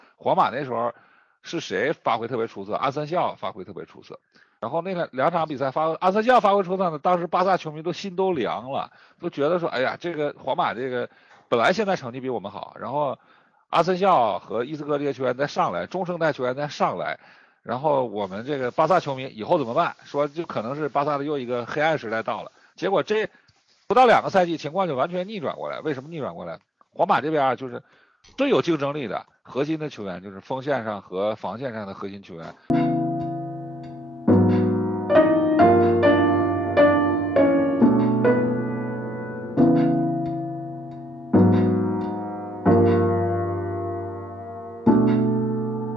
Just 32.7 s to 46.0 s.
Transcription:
32.70 33.15 C#3 medium
32.70 33.15 E3 medium
32.70 33.16 B3 medium
32.70 33.79 B4 medium
34.28 35.56 G#2 medium
34.28 35.56 F#3 soft
34.28 35.57 B3 medium
35.10 35.15 D5 medium
35.15 35.58 D#4 medium
35.15 35.57 D#5 loud
35.59 37.76 G2 medium
35.59 37.77 F3 medium
35.59 37.77 A#3 medium
35.59 36.02 F4 medium
35.59 36.05 F5 loud
36.03 36.74 D4 medium
36.03 36.75 D5 loud
36.77 37.33 D4 medium
36.77 37.32 D5 medium
37.36 38.22 C#4 medium
37.36 38.27 C#5 medium
37.81 39.54 B2 medium
37.81 39.54 A3 soft
37.81 39.54 D4 medium
38.25 39.57 B3 medium
38.25 40.86 B4 medium
39.57 40.21 C#3 medium
39.57 40.21 E3 medium
39.57 40.22 B3 medium
41.33 41.98 G#2 medium
41.33 41.98 F#3 soft
41.33 41.98 B3 medium
42.66 44.83 G2 medium
42.66 44.83 F3 medium
42.66 44.83 A#3 medium
44.86 45.97 B2 medium
44.86 45.97 A3 medium
44.86 45.97 D4 medium

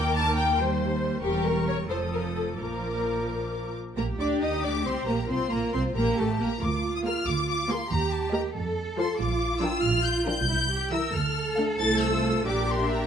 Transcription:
0.00 1.20 D#2 medium
0.00 0.56 D#3 medium
0.00 0.56 A#4 medium
0.00 0.14 G5 medium
0.00 0.58 D6 medium
0.15 0.36 A5 medium
0.36 0.57 G5 medium
0.58 1.22 G3 medium
0.58 1.23 C5 medium
0.58 1.23 C6 medium
1.22 1.86 E1 medium
1.22 1.86 E2 medium
1.22 1.86 G3 medium
1.22 1.43 G4 medium
1.22 1.86 A#4 medium
1.22 1.86 C#6 medium
1.45 1.67 A#4 medium
1.67 1.75 C#5 medium
1.89 2.58 F1 medium
1.89 2.59 F2 soft
1.89 2.58 F3 soft
1.89 2.57 A4 soft
1.89 1.98 C5 medium
1.89 2.58 D#6 soft
2.12 2.20 A#4 medium
2.36 2.44 A4 medium
2.58 3.76 A#1 medium
2.58 3.77 A#2 soft
2.58 3.74 F3 soft
2.58 3.77 A#4 soft
2.58 3.73 A#4 medium
2.58 3.75 D6 soft
3.97 4.18 A#1 medium
3.97 4.05 A#3 medium
3.97 5.26 G4 medium
3.97 4.05 A#4 medium
3.97 4.05 A#5 medium
4.19 4.41 D2 soft
4.19 4.41 D4 medium
4.19 4.41 D5 medium
4.19 4.28 D6 medium
4.41 4.63 D#2 medium
4.41 4.64 D#4 medium
4.41 4.63 D#5 medium
4.41 4.64 D#6 medium
4.63 4.86 D2 medium
4.63 4.86 D4 medium
4.63 4.72 D5 medium
4.63 4.86 D6 medium
4.86 5.08 C2 medium
4.86 5.08 C4 medium
4.86 5.08 C5 medium
4.86 5.08 C6 medium
5.07 5.29 A#1 medium
5.07 5.16 A#3 medium
5.07 5.30 A#4 medium
5.07 5.29 A#5 medium
5.29 5.38 C2 medium
5.29 5.51 C4 medium
5.29 5.96 F4 soft
5.29 5.52 C5 medium
5.29 5.52 C6 medium
5.52 5.60 A#1 medium
5.52 5.74 A#3 medium
5.52 5.74 A#4 medium
5.52 5.74 A#5 medium
5.73 5.96 C2 medium
5.73 5.82 C4 medium
5.73 5.96 C5 medium
5.73 5.81 C6 medium
5.96 6.18 A#1 medium
5.96 6.18 A#3 medium
5.96 6.60 G4 medium
5.96 6.17 A#4 medium
5.96 6.18 A#5 medium
6.17 6.26 A1 medium
6.17 6.40 A3 medium
6.17 6.25 A4 medium
6.17 6.39 A5 medium
6.39 6.48 A#1 medium
6.39 6.48 A#3 medium
6.39 6.61 A#4 medium
6.39 6.62 A#5 medium
6.61 7.13 D2 medium
6.61 7.88 F4 medium
6.61 6.94 D6 medium
6.95 6.99 D#6 medium
7.05 7.22 A#3 medium
7.05 7.22 G#4 medium
7.05 7.21 A#4 medium
7.05 7.21 F5 medium
7.05 7.26 F6 medium
7.27 7.78 D2 medium
7.27 7.48 D6 loud
7.49 7.70 D6 medium
7.70 7.86 A#3 medium
7.70 7.86 G#4 medium
7.70 7.86 A#4 medium
7.70 7.85 F5 medium
7.70 7.91 C6 medium
7.90 8.42 D#2 medium
7.90 8.54 G4 medium
7.90 8.12 A#5 medium
8.11 8.33 A5 medium
8.33 8.49 A#3 medium
8.33 8.49 G4 medium
8.33 8.49 A#4 medium
8.33 8.49 D#5 medium
8.33 8.41 A#5 medium
8.54 9.05 F2 medium
8.54 9.18 A4 medium
8.98 9.14 F3 medium
8.98 9.14 F4 medium
8.98 9.14 A4 medium
8.98 9.14 C5 medium
8.98 9.18 C6 medium
9.18 9.70 A#1 medium
9.18 10.49 F4 medium
9.18 9.61 D6 medium
9.62 9.78 F3 medium
9.62 9.78 D4 medium
9.62 9.78 A#4 medium
9.62 9.78 G5 medium
9.62 9.84 E6 medium
9.83 10.35 A#1 medium
9.83 10.05 F6 loud
10.05 10.26 G6 medium
10.26 10.43 F3 medium
10.26 10.43 D4 medium
10.26 10.43 A#4 medium
10.26 10.42 G5 medium
10.26 10.91 G6 medium
10.48 11.00 C2 medium
10.48 10.70 E4 medium
10.70 10.91 G4 medium
10.92 11.08 E3 medium
10.92 11.08 E4 medium
10.92 11.14 A#4 medium
10.92 11.08 A#4 medium
10.92 11.08 E5 medium
10.92 11.13 E6 medium
11.13 11.65 D2 medium
11.13 12.46 A4 medium
11.13 11.57 F6 medium
11.57 11.74 A3 medium
11.57 11.74 D4 medium
11.57 11.73 A4 medium
11.57 11.73 F5 medium
11.79 12.42 C2 medium
11.79 12.42 A3 medium
11.79 12.10 E4 medium
11.79 12.42 A4 medium
11.79 12.42 C5 medium
11.79 12.00 A6 loud
12.01 12.46 E6 medium
12.13 12.45 F4 medium
12.46 13.06 A#1 medium
12.46 13.06 D4 medium
12.46 13.06 G4 medium
12.46 13.06 A#4 medium
12.46 12.81 D5 medium
12.46 12.69 D6 medium
12.70 12.92 C6 medium
12.80 13.06 E5 medium
12.93 13.06 A#5 medium

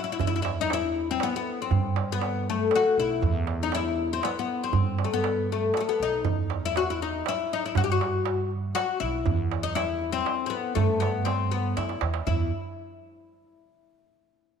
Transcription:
0.04 0.11 E4 medium
0.12 0.19 E4 medium
0.19 1.17 E2 loud
0.19 0.26 E4 medium
0.19 darbuka dum medium
0.27 0.34 E4 medium
0.36 0.41 E4 medium
0.42 0.49 E4 medium
0.42 darbuka tek medium
0.61 0.73 D#4 medium
0.70 1.10 E4 medium
0.70 darbuka tek medium
0.95 darbuka ka soft
1.11 1.23 C4 medium
1.20 1.35 B3 medium
1.20 darbuka tek medium
1.36 1.61 B3 medium
1.62 2.12 C4 medium
1.71 2.68 G2 medium
1.71 darbuka dum medium
1.96 darbuka tek medium
2.12 2.49 B3 medium
2.21 darbuka tek medium
2.46 2.74 A3 medium
2.46 darbuka ka soft
2.71 darbuka tek medium
2.75 2.99 F#4 medium
2.98 3.21 B1 medium
2.98 3.58 E4 medium
3.22 4.19 E2 loud
3.22 darbuka dum medium
3.47 darbuka tek medium
3.63 3.74 D#4 medium
3.72 4.13 E4 medium
3.72 darbuka tek medium
3.98 darbuka ka soft
4.13 4.24 C4 medium
4.23 4.37 B3 medium
4.23 darbuka tek medium
4.39 4.63 B3 medium
4.64 5.07 C4 medium
4.73 5.71 G2 medium
4.73 darbuka dum medium
4.99 darbuka tek medium
5.04 5.12 A3 medium
5.14 5.48 B3 medium
5.24 darbuka tek medium
5.49 5.77 A3 medium
5.49 darbuka ka soft
5.61 darbuka ka soft
5.74 5.80 B3 medium
5.74 darbuka tek medium
5.81 5.87 A3 medium
5.89 6.01 B3 medium
5.99 6.24 B1 medium
5.99 6.65 D#4 medium
5.99 darbuka ka soft
6.25 7.21 E2 loud
6.25 darbuka dum medium
6.50 darbuka tek medium
6.65 6.77 E4 medium
6.76 6.89 F#4 medium
6.76 darbuka tek medium
6.90 7.02 E4 medium
7.00 7.27 D#4 medium
7.00 darbuka ka soft
7.26 7.53 E4 medium
7.26 darbuka tek medium
7.53 7.65 D#4 medium
7.66 7.77 E4 medium
7.75 8.72 G2 medium
7.75 7.83 F#4 medium
7.75 darbuka dum medium
7.84 7.90 G4 medium
7.92 8.48 F#4 medium
8.01 darbuka tek medium
8.26 darbuka tek medium
8.51 darbuka ka soft
8.75 9.00 F#4 loud
8.75 darbuka tek medium
9.00 9.25 B1 medium
9.00 9.63 E4 medium
9.26 10.22 E2 loud
9.26 darbuka dum medium
9.52 darbuka tek medium
9.63 9.75 D#4 medium
9.75 10.12 E4 medium
9.75 darbuka tek medium
10.01 darbuka ka soft
10.12 10.45 C4 medium
10.26 darbuka tek medium
10.46 10.75 B3 medium
10.46 10.52 C4 medium
10.75 11.73 G2 loud
10.75 11.00 A3 medium
10.75 darbuka dum medium
11.00 11.27 B3 medium
11.00 darbuka tek medium
11.25 11.52 C4 medium
11.25 darbuka tek medium
11.51 11.77 B3 medium
11.77 11.99 F#2 medium
11.77 12.12 E4 medium
11.77 darbuka tek medium
11.89 darbuka ka medium
12.01 12.24 E2 medium
12.01 darbuka tek medium
12.14 darbuka ka medium
12.27 12.50 E2 medium
12.27 12.50 E4 medium
12.27 darbuka dum medium

